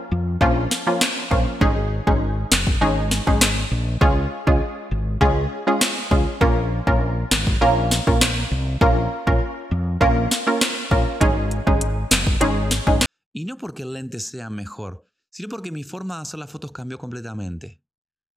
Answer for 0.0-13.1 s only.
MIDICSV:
0, 0, Header, 1, 4, 480
1, 0, Start_track
1, 0, Key_signature, -5, "minor"
1, 0, Tempo, 600000
1, 1290, Time_signature, 4, 2, 24, 8
1, 10447, End_track
2, 0, Start_track
2, 0, Title_t, "Synth pluck"
2, 0, Program_c, 0, 84
2, 328, Note_on_c, 0, 53, 96
2, 329, Note_on_c, 0, 58, 89
2, 331, Note_on_c, 0, 61, 90
2, 332, Note_on_c, 0, 65, 107
2, 503, Note_off_c, 0, 53, 0
2, 503, Note_off_c, 0, 58, 0
2, 504, Note_off_c, 0, 61, 0
2, 505, Note_off_c, 0, 65, 0
2, 694, Note_on_c, 0, 53, 73
2, 695, Note_on_c, 0, 58, 66
2, 696, Note_on_c, 0, 61, 69
2, 699, Note_on_c, 0, 65, 84
2, 1021, Note_off_c, 0, 53, 0
2, 1021, Note_off_c, 0, 58, 0
2, 1022, Note_off_c, 0, 61, 0
2, 1024, Note_off_c, 0, 65, 0
2, 1046, Note_on_c, 0, 53, 76
2, 1049, Note_on_c, 0, 58, 66
2, 1049, Note_on_c, 0, 61, 70
2, 1052, Note_on_c, 0, 65, 81
2, 1270, Note_off_c, 0, 53, 0
2, 1271, Note_off_c, 0, 58, 0
2, 1271, Note_off_c, 0, 61, 0
2, 1272, Note_off_c, 0, 65, 0
2, 1288, Note_on_c, 0, 56, 94
2, 1290, Note_on_c, 0, 61, 86
2, 1290, Note_on_c, 0, 63, 87
2, 1292, Note_on_c, 0, 68, 107
2, 1463, Note_off_c, 0, 56, 0
2, 1463, Note_off_c, 0, 61, 0
2, 1464, Note_off_c, 0, 63, 0
2, 1464, Note_off_c, 0, 68, 0
2, 1656, Note_on_c, 0, 56, 75
2, 1656, Note_on_c, 0, 61, 72
2, 1659, Note_on_c, 0, 63, 68
2, 1659, Note_on_c, 0, 68, 87
2, 1822, Note_off_c, 0, 56, 0
2, 1822, Note_off_c, 0, 61, 0
2, 1823, Note_off_c, 0, 63, 0
2, 1823, Note_off_c, 0, 68, 0
2, 2248, Note_on_c, 0, 56, 98
2, 2251, Note_on_c, 0, 61, 88
2, 2252, Note_on_c, 0, 63, 85
2, 2254, Note_on_c, 0, 68, 100
2, 2423, Note_off_c, 0, 56, 0
2, 2424, Note_off_c, 0, 61, 0
2, 2424, Note_off_c, 0, 63, 0
2, 2426, Note_off_c, 0, 68, 0
2, 2614, Note_on_c, 0, 56, 76
2, 2618, Note_on_c, 0, 61, 69
2, 2619, Note_on_c, 0, 63, 68
2, 2620, Note_on_c, 0, 68, 80
2, 2781, Note_off_c, 0, 56, 0
2, 2782, Note_off_c, 0, 61, 0
2, 2783, Note_off_c, 0, 63, 0
2, 2784, Note_off_c, 0, 68, 0
2, 3208, Note_on_c, 0, 56, 90
2, 3209, Note_on_c, 0, 61, 86
2, 3212, Note_on_c, 0, 65, 90
2, 3213, Note_on_c, 0, 68, 103
2, 3382, Note_off_c, 0, 56, 0
2, 3383, Note_off_c, 0, 61, 0
2, 3384, Note_off_c, 0, 65, 0
2, 3385, Note_off_c, 0, 68, 0
2, 3575, Note_on_c, 0, 56, 77
2, 3577, Note_on_c, 0, 61, 72
2, 3579, Note_on_c, 0, 65, 71
2, 3580, Note_on_c, 0, 68, 85
2, 3741, Note_off_c, 0, 56, 0
2, 3742, Note_off_c, 0, 61, 0
2, 3743, Note_off_c, 0, 65, 0
2, 3744, Note_off_c, 0, 68, 0
2, 4166, Note_on_c, 0, 56, 96
2, 4167, Note_on_c, 0, 61, 87
2, 4170, Note_on_c, 0, 65, 88
2, 4170, Note_on_c, 0, 68, 106
2, 4342, Note_off_c, 0, 56, 0
2, 4342, Note_off_c, 0, 61, 0
2, 4343, Note_off_c, 0, 65, 0
2, 4344, Note_off_c, 0, 68, 0
2, 4535, Note_on_c, 0, 56, 79
2, 4536, Note_on_c, 0, 61, 68
2, 4538, Note_on_c, 0, 65, 71
2, 4541, Note_on_c, 0, 68, 87
2, 4862, Note_off_c, 0, 56, 0
2, 4862, Note_off_c, 0, 61, 0
2, 4863, Note_off_c, 0, 65, 0
2, 4864, Note_off_c, 0, 68, 0
2, 4888, Note_on_c, 0, 56, 75
2, 4890, Note_on_c, 0, 61, 67
2, 4890, Note_on_c, 0, 65, 70
2, 4892, Note_on_c, 0, 68, 80
2, 5111, Note_off_c, 0, 56, 0
2, 5111, Note_off_c, 0, 61, 0
2, 5111, Note_off_c, 0, 65, 0
2, 5113, Note_off_c, 0, 68, 0
2, 5127, Note_on_c, 0, 58, 94
2, 5128, Note_on_c, 0, 61, 84
2, 5130, Note_on_c, 0, 65, 87
2, 5132, Note_on_c, 0, 70, 101
2, 5302, Note_off_c, 0, 58, 0
2, 5303, Note_off_c, 0, 61, 0
2, 5304, Note_off_c, 0, 65, 0
2, 5304, Note_off_c, 0, 70, 0
2, 5495, Note_on_c, 0, 58, 76
2, 5497, Note_on_c, 0, 61, 71
2, 5499, Note_on_c, 0, 65, 72
2, 5501, Note_on_c, 0, 70, 85
2, 5661, Note_off_c, 0, 58, 0
2, 5662, Note_off_c, 0, 61, 0
2, 5663, Note_off_c, 0, 65, 0
2, 5664, Note_off_c, 0, 70, 0
2, 6089, Note_on_c, 0, 58, 98
2, 6091, Note_on_c, 0, 61, 88
2, 6093, Note_on_c, 0, 65, 91
2, 6093, Note_on_c, 0, 70, 108
2, 6263, Note_off_c, 0, 58, 0
2, 6264, Note_off_c, 0, 61, 0
2, 6265, Note_off_c, 0, 65, 0
2, 6265, Note_off_c, 0, 70, 0
2, 6456, Note_on_c, 0, 58, 74
2, 6457, Note_on_c, 0, 61, 71
2, 6458, Note_on_c, 0, 65, 69
2, 6460, Note_on_c, 0, 70, 81
2, 6622, Note_off_c, 0, 58, 0
2, 6622, Note_off_c, 0, 61, 0
2, 6623, Note_off_c, 0, 65, 0
2, 6624, Note_off_c, 0, 70, 0
2, 7049, Note_on_c, 0, 58, 95
2, 7051, Note_on_c, 0, 61, 85
2, 7052, Note_on_c, 0, 65, 87
2, 7053, Note_on_c, 0, 70, 104
2, 7223, Note_off_c, 0, 58, 0
2, 7224, Note_off_c, 0, 61, 0
2, 7225, Note_off_c, 0, 65, 0
2, 7225, Note_off_c, 0, 70, 0
2, 7414, Note_on_c, 0, 58, 77
2, 7416, Note_on_c, 0, 61, 71
2, 7418, Note_on_c, 0, 65, 67
2, 7419, Note_on_c, 0, 70, 86
2, 7581, Note_off_c, 0, 58, 0
2, 7582, Note_off_c, 0, 61, 0
2, 7583, Note_off_c, 0, 65, 0
2, 7583, Note_off_c, 0, 70, 0
2, 8005, Note_on_c, 0, 58, 99
2, 8009, Note_on_c, 0, 61, 90
2, 8009, Note_on_c, 0, 65, 87
2, 8012, Note_on_c, 0, 70, 105
2, 8181, Note_off_c, 0, 58, 0
2, 8183, Note_off_c, 0, 61, 0
2, 8183, Note_off_c, 0, 65, 0
2, 8185, Note_off_c, 0, 70, 0
2, 8374, Note_on_c, 0, 58, 73
2, 8376, Note_on_c, 0, 61, 69
2, 8377, Note_on_c, 0, 65, 69
2, 8378, Note_on_c, 0, 70, 87
2, 8701, Note_off_c, 0, 58, 0
2, 8702, Note_off_c, 0, 61, 0
2, 8702, Note_off_c, 0, 65, 0
2, 8703, Note_off_c, 0, 70, 0
2, 8728, Note_on_c, 0, 58, 75
2, 8729, Note_on_c, 0, 61, 67
2, 8731, Note_on_c, 0, 65, 69
2, 8733, Note_on_c, 0, 70, 82
2, 8951, Note_off_c, 0, 58, 0
2, 8951, Note_off_c, 0, 61, 0
2, 8952, Note_off_c, 0, 65, 0
2, 8953, Note_off_c, 0, 70, 0
2, 8965, Note_on_c, 0, 56, 92
2, 8967, Note_on_c, 0, 61, 88
2, 8969, Note_on_c, 0, 63, 90
2, 8971, Note_on_c, 0, 68, 103
2, 9141, Note_off_c, 0, 56, 0
2, 9142, Note_off_c, 0, 61, 0
2, 9143, Note_off_c, 0, 63, 0
2, 9144, Note_off_c, 0, 68, 0
2, 9334, Note_on_c, 0, 56, 75
2, 9335, Note_on_c, 0, 61, 72
2, 9337, Note_on_c, 0, 63, 69
2, 9339, Note_on_c, 0, 68, 83
2, 9501, Note_off_c, 0, 56, 0
2, 9501, Note_off_c, 0, 61, 0
2, 9502, Note_off_c, 0, 63, 0
2, 9503, Note_off_c, 0, 68, 0
2, 9925, Note_on_c, 0, 56, 97
2, 9927, Note_on_c, 0, 61, 89
2, 9928, Note_on_c, 0, 63, 88
2, 9932, Note_on_c, 0, 68, 102
2, 10101, Note_off_c, 0, 56, 0
2, 10102, Note_off_c, 0, 61, 0
2, 10103, Note_off_c, 0, 63, 0
2, 10104, Note_off_c, 0, 68, 0
2, 10294, Note_on_c, 0, 56, 80
2, 10296, Note_on_c, 0, 61, 66
2, 10299, Note_on_c, 0, 63, 68
2, 10300, Note_on_c, 0, 68, 81
2, 10447, Note_off_c, 0, 56, 0
2, 10447, Note_off_c, 0, 61, 0
2, 10447, Note_off_c, 0, 63, 0
2, 10447, Note_off_c, 0, 68, 0
2, 10447, End_track
3, 0, Start_track
3, 0, Title_t, "Fretless electric bass"
3, 0, Program_c, 1, 35
3, 91, Note_on_c, 1, 41, 90
3, 285, Note_off_c, 1, 41, 0
3, 327, Note_on_c, 1, 34, 106
3, 522, Note_off_c, 1, 34, 0
3, 1051, Note_on_c, 1, 34, 83
3, 1153, Note_off_c, 1, 34, 0
3, 1290, Note_on_c, 1, 32, 102
3, 1587, Note_off_c, 1, 32, 0
3, 1657, Note_on_c, 1, 32, 92
3, 1942, Note_off_c, 1, 32, 0
3, 2011, Note_on_c, 1, 30, 91
3, 2205, Note_off_c, 1, 30, 0
3, 2249, Note_on_c, 1, 32, 100
3, 2547, Note_off_c, 1, 32, 0
3, 2618, Note_on_c, 1, 32, 88
3, 2903, Note_off_c, 1, 32, 0
3, 2970, Note_on_c, 1, 34, 87
3, 3164, Note_off_c, 1, 34, 0
3, 3210, Note_on_c, 1, 37, 109
3, 3404, Note_off_c, 1, 37, 0
3, 3577, Note_on_c, 1, 37, 84
3, 3668, Note_off_c, 1, 37, 0
3, 3930, Note_on_c, 1, 32, 83
3, 4124, Note_off_c, 1, 32, 0
3, 4167, Note_on_c, 1, 37, 99
3, 4363, Note_off_c, 1, 37, 0
3, 4891, Note_on_c, 1, 37, 90
3, 4993, Note_off_c, 1, 37, 0
3, 5130, Note_on_c, 1, 34, 107
3, 5427, Note_off_c, 1, 34, 0
3, 5497, Note_on_c, 1, 34, 89
3, 5782, Note_off_c, 1, 34, 0
3, 5849, Note_on_c, 1, 32, 91
3, 6043, Note_off_c, 1, 32, 0
3, 6089, Note_on_c, 1, 34, 97
3, 6386, Note_off_c, 1, 34, 0
3, 6458, Note_on_c, 1, 34, 83
3, 6743, Note_off_c, 1, 34, 0
3, 6810, Note_on_c, 1, 36, 92
3, 7004, Note_off_c, 1, 36, 0
3, 7050, Note_on_c, 1, 34, 105
3, 7244, Note_off_c, 1, 34, 0
3, 7417, Note_on_c, 1, 34, 79
3, 7508, Note_off_c, 1, 34, 0
3, 7770, Note_on_c, 1, 41, 92
3, 7964, Note_off_c, 1, 41, 0
3, 8008, Note_on_c, 1, 34, 105
3, 8203, Note_off_c, 1, 34, 0
3, 8729, Note_on_c, 1, 34, 83
3, 8832, Note_off_c, 1, 34, 0
3, 8968, Note_on_c, 1, 32, 108
3, 9266, Note_off_c, 1, 32, 0
3, 9336, Note_on_c, 1, 32, 95
3, 9622, Note_off_c, 1, 32, 0
3, 9688, Note_on_c, 1, 30, 87
3, 9883, Note_off_c, 1, 30, 0
3, 9928, Note_on_c, 1, 32, 99
3, 10226, Note_off_c, 1, 32, 0
3, 10295, Note_on_c, 1, 32, 90
3, 10447, Note_off_c, 1, 32, 0
3, 10447, End_track
4, 0, Start_track
4, 0, Title_t, "Drums"
4, 327, Note_on_c, 9, 36, 81
4, 407, Note_off_c, 9, 36, 0
4, 571, Note_on_c, 9, 38, 65
4, 651, Note_off_c, 9, 38, 0
4, 810, Note_on_c, 9, 37, 94
4, 810, Note_on_c, 9, 38, 109
4, 818, Note_on_c, 9, 39, 90
4, 890, Note_off_c, 9, 37, 0
4, 890, Note_off_c, 9, 38, 0
4, 898, Note_off_c, 9, 39, 0
4, 1051, Note_on_c, 9, 36, 101
4, 1131, Note_off_c, 9, 36, 0
4, 1290, Note_on_c, 9, 36, 122
4, 1370, Note_off_c, 9, 36, 0
4, 1658, Note_on_c, 9, 36, 94
4, 1738, Note_off_c, 9, 36, 0
4, 2013, Note_on_c, 9, 38, 103
4, 2021, Note_on_c, 9, 39, 87
4, 2093, Note_off_c, 9, 38, 0
4, 2101, Note_off_c, 9, 39, 0
4, 2135, Note_on_c, 9, 36, 91
4, 2215, Note_off_c, 9, 36, 0
4, 2490, Note_on_c, 9, 38, 67
4, 2570, Note_off_c, 9, 38, 0
4, 2618, Note_on_c, 9, 36, 96
4, 2698, Note_off_c, 9, 36, 0
4, 2730, Note_on_c, 9, 37, 86
4, 2730, Note_on_c, 9, 38, 110
4, 2738, Note_on_c, 9, 39, 88
4, 2810, Note_off_c, 9, 37, 0
4, 2810, Note_off_c, 9, 38, 0
4, 2818, Note_off_c, 9, 39, 0
4, 3210, Note_on_c, 9, 36, 120
4, 3290, Note_off_c, 9, 36, 0
4, 3577, Note_on_c, 9, 36, 91
4, 3657, Note_off_c, 9, 36, 0
4, 4167, Note_on_c, 9, 36, 75
4, 4247, Note_off_c, 9, 36, 0
4, 4650, Note_on_c, 9, 37, 92
4, 4650, Note_on_c, 9, 38, 105
4, 4658, Note_on_c, 9, 39, 84
4, 4730, Note_off_c, 9, 37, 0
4, 4730, Note_off_c, 9, 38, 0
4, 4738, Note_off_c, 9, 39, 0
4, 4890, Note_on_c, 9, 36, 100
4, 4970, Note_off_c, 9, 36, 0
4, 5129, Note_on_c, 9, 36, 122
4, 5209, Note_off_c, 9, 36, 0
4, 5497, Note_on_c, 9, 36, 90
4, 5577, Note_off_c, 9, 36, 0
4, 5851, Note_on_c, 9, 38, 105
4, 5859, Note_on_c, 9, 39, 86
4, 5931, Note_off_c, 9, 38, 0
4, 5939, Note_off_c, 9, 39, 0
4, 5975, Note_on_c, 9, 36, 90
4, 6055, Note_off_c, 9, 36, 0
4, 6331, Note_on_c, 9, 38, 68
4, 6411, Note_off_c, 9, 38, 0
4, 6458, Note_on_c, 9, 36, 97
4, 6538, Note_off_c, 9, 36, 0
4, 6571, Note_on_c, 9, 37, 92
4, 6571, Note_on_c, 9, 38, 113
4, 6579, Note_on_c, 9, 39, 84
4, 6651, Note_off_c, 9, 37, 0
4, 6651, Note_off_c, 9, 38, 0
4, 6659, Note_off_c, 9, 39, 0
4, 7049, Note_on_c, 9, 36, 127
4, 7129, Note_off_c, 9, 36, 0
4, 7417, Note_on_c, 9, 36, 93
4, 7497, Note_off_c, 9, 36, 0
4, 8007, Note_on_c, 9, 36, 79
4, 8087, Note_off_c, 9, 36, 0
4, 8251, Note_on_c, 9, 38, 64
4, 8331, Note_off_c, 9, 38, 0
4, 8491, Note_on_c, 9, 37, 95
4, 8491, Note_on_c, 9, 38, 112
4, 8499, Note_on_c, 9, 39, 88
4, 8571, Note_off_c, 9, 37, 0
4, 8571, Note_off_c, 9, 38, 0
4, 8579, Note_off_c, 9, 39, 0
4, 8730, Note_on_c, 9, 36, 102
4, 8810, Note_off_c, 9, 36, 0
4, 8969, Note_on_c, 9, 36, 122
4, 8970, Note_on_c, 9, 42, 79
4, 9049, Note_off_c, 9, 36, 0
4, 9050, Note_off_c, 9, 42, 0
4, 9211, Note_on_c, 9, 42, 48
4, 9291, Note_off_c, 9, 42, 0
4, 9337, Note_on_c, 9, 36, 94
4, 9417, Note_off_c, 9, 36, 0
4, 9450, Note_on_c, 9, 42, 81
4, 9530, Note_off_c, 9, 42, 0
4, 9688, Note_on_c, 9, 42, 58
4, 9690, Note_on_c, 9, 38, 109
4, 9698, Note_on_c, 9, 39, 88
4, 9768, Note_off_c, 9, 42, 0
4, 9770, Note_off_c, 9, 38, 0
4, 9778, Note_off_c, 9, 39, 0
4, 9813, Note_on_c, 9, 36, 87
4, 9893, Note_off_c, 9, 36, 0
4, 9928, Note_on_c, 9, 42, 81
4, 10008, Note_off_c, 9, 42, 0
4, 10168, Note_on_c, 9, 38, 65
4, 10168, Note_on_c, 9, 42, 56
4, 10248, Note_off_c, 9, 38, 0
4, 10248, Note_off_c, 9, 42, 0
4, 10296, Note_on_c, 9, 36, 100
4, 10376, Note_off_c, 9, 36, 0
4, 10409, Note_on_c, 9, 37, 90
4, 10409, Note_on_c, 9, 38, 109
4, 10409, Note_on_c, 9, 42, 80
4, 10417, Note_on_c, 9, 39, 92
4, 10447, Note_off_c, 9, 37, 0
4, 10447, Note_off_c, 9, 38, 0
4, 10447, Note_off_c, 9, 39, 0
4, 10447, Note_off_c, 9, 42, 0
4, 10447, End_track
0, 0, End_of_file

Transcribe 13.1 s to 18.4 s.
Y no porque el lente sea mejor, sino porque mi forma de hacer las fotos cambió completamente.